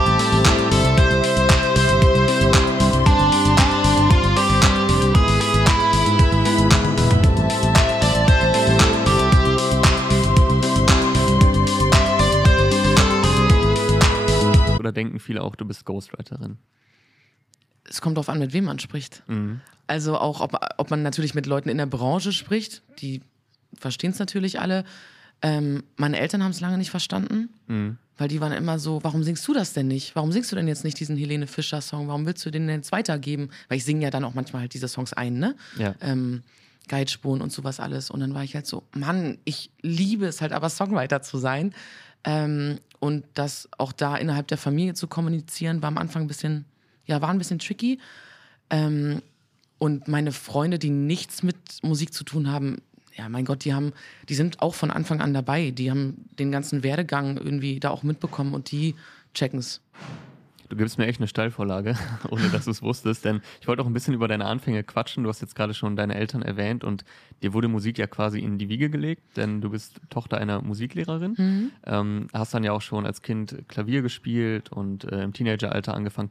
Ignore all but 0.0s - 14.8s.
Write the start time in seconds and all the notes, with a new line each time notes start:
Already playing: A2 G3 C4 E4 G4 A4 C5 E5 A5
0.06 A1, closed hi-hat
0.19 A2 G3 C4 E4 A4, open hi-hat
0.32 A1, open hi-hat
0.45 A2 G3 C4 E4 A4, kick, clap, closed hi-hat
0.58 closed hi-hat
0.71 G1 C3 G3 C4 E4 A4, open hi-hat
0.84 C2, closed hi-hat
0.98 C3 G3 C4 E4 C5 C6, kick, closed hi-hat
1.11 C2, closed hi-hat
1.24 open hi-hat
1.37 C2, closed hi-hat
1.50 kick, clap, closed hi-hat
1.63 closed hi-hat
1.76 C2 C5, open hi-hat
1.89 G1, closed hi-hat
2.02 kick, closed hi-hat
2.15 C2, closed hi-hat
2.28 C3 G3 C4 E4 C5, open hi-hat
2.41 G1, closed hi-hat
2.54 C3 G3 C4 E4 C5, kick, clap, closed hi-hat
2.67 closed hi-hat
2.80 C2 G2 G3 C4 E4 C5, open hi-hat
2.93 C2, closed hi-hat
3.06 G2 G3 C4 D4 C5 D5, kick, closed hi-hat
3.19 G1, closed hi-hat
3.32 open hi-hat
3.45 G1, closed hi-hat
3.58 D4, kick, clap, closed hi-hat
3.71 closed hi-hat
3.84 G1, open hi-hat
3.97 G1, closed hi-hat
4.11 F4, kick, closed hi-hat
4.24 G1, closed hi-hat
4.36 G2 G3 C4 D4 G4 C5, open hi-hat
4.50 G1, open hi-hat
4.63 G2 G3 C4 D4 C5, kick, clap, closed hi-hat
4.76 closed hi-hat
4.89 F1 G3 C4 D4 C5, open hi-hat
5.02 C2, closed hi-hat
5.15 G#2 G#3 B3 E4 G#4 B4 E5 B5, kick, closed hi-hat
5.28 G#1, open hi-hat
5.41 G#4, open hi-hat
5.54 G#1, closed hi-hat
5.67 E4, kick, clap, closed hi-hat
5.80 closed hi-hat
5.93 G#1, open hi-hat
6.06 G#2, closed hi-hat
6.19 kick, closed hi-hat
6.32 G#1, closed hi-hat
6.45 G#2 G#3 B3 E4 B4, open hi-hat
6.58 G#1, closed hi-hat
6.71 G#2 G#3 B3 E4 B4, kick, clap, closed hi-hat, high tom
6.85 closed hi-hat, high tom
6.98 E1 G#3 B3 E4 B4, open hi-hat, mid tom
7.11 E1, closed hi-hat, mid tom
7.24 A2 G3 C4 E4 G4 A4 C5 A5, kick, closed hi-hat
7.37 A1, closed hi-hat
7.50 open hi-hat
7.63 A1, closed hi-hat
7.76 E5, kick, clap, closed hi-hat
7.89 closed hi-hat
8.02 A1 D5, open hi-hat
8.15 A1, closed hi-hat
8.28 C5, kick, closed hi-hat
8.41 A1, closed hi-hat
8.54 A2 G3 C4 E4 A4, open hi-hat
8.67 A1, open hi-hat
8.80 A2 G3 C4 E4 A4, kick, clap, closed hi-hat
8.93 closed hi-hat
9.06 G1 C3 G3 C4 E4 G4 A4, open hi-hat
9.19 C2, closed hi-hat
9.32 C3 G3 C4 E4 C5 C6, kick, closed hi-hat
9.45 C2, closed hi-hat
9.58 open hi-hat
9.71 C2, closed hi-hat
9.84 kick, clap, closed hi-hat
9.97 closed hi-hat
10.10 C2, open hi-hat
10.23 G1, closed hi-hat
10.37 kick, closed hi-hat
10.50 C2, closed hi-hat
10.63 C3 G3 C4 E4 C5, open hi-hat
10.76 G1, closed hi-hat
10.89 C3 G3 C4 E4 C5, kick, clap, closed hi-hat
11.02 closed hi-hat
11.15 C2 G2 G3 C4 E4 C5, open hi-hat
11.28 C2, closed hi-hat
11.41 G2 G3 C4 D4 G4 C5 D5, kick, closed hi-hat
11.54 G1, closed hi-hat
11.67 open hi-hat
11.80 G1, closed hi-hat
11.93 E5, kick, clap, closed hi-hat
12.06 closed hi-hat
12.19 G1 D5, open hi-hat
12.32 G1, closed hi-hat
12.45 C5, kick, closed hi-hat
12.58 G1, closed hi-hat
12.71 G2 G3 C4 D4 C5, open hi-hat
12.84 G1, open hi-hat
12.97 G2 G3 C4 D4 A4 C5, kick, clap, closed hi-hat
13.11 closed hi-hat
13.24 F1 G3 C4 D4 G#4 C5, open hi-hat
13.37 C2, closed hi-hat
13.50 G#2 G#3 B3 E4 G#4 B4 E5 B5, kick, closed hi-hat
13.63 G#1, closed hi-hat
13.76 open hi-hat
13.89 G#1, closed hi-hat
14.02 kick, clap, closed hi-hat
14.15 closed hi-hat
14.28 G#1, open hi-hat
14.41 G#2, closed hi-hat
14.54 kick, closed hi-hat
14.67 G#1, closed hi-hat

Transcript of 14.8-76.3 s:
oder denken viele auch, du bist Ghostwriterin? es kommt darauf an, mit wem man spricht. Also auch, ob, ob man natürlich mit Leuten in der Branche spricht, die verstehen es natürlich alle. Ähm, meine Eltern haben es lange nicht verstanden, weil die waren immer so, warum singst du das denn nicht? Warum singst du denn jetzt nicht diesen Helene Fischer Song? Warum willst du den denn jetzt weitergeben? Weil ich singe ja dann auch manchmal halt diese Songs ein, ne? Ja. Ähm, Guidespuren und sowas alles. Und dann war ich halt so, Mann, ich liebe es halt aber Songwriter zu sein. Ähm, und das auch da innerhalb der Familie zu kommunizieren, war am Anfang ein bisschen, ja, war ein bisschen tricky. Ähm, und meine Freunde, die nichts mit Musik zu tun haben, ja, mein Gott, die haben, die sind auch von Anfang an dabei. Die haben den ganzen Werdegang irgendwie da auch mitbekommen und die checken's. Du gibst mir echt eine Steilvorlage, ohne dass du es wusstest, denn ich wollte auch ein bisschen über deine Anfänge quatschen. Du hast jetzt gerade schon deine Eltern erwähnt und dir wurde Musik ja quasi in die Wiege gelegt, denn du bist Tochter einer Musiklehrerin, ähm, hast dann ja auch schon als Kind Klavier gespielt und äh, im Teenageralter angefangen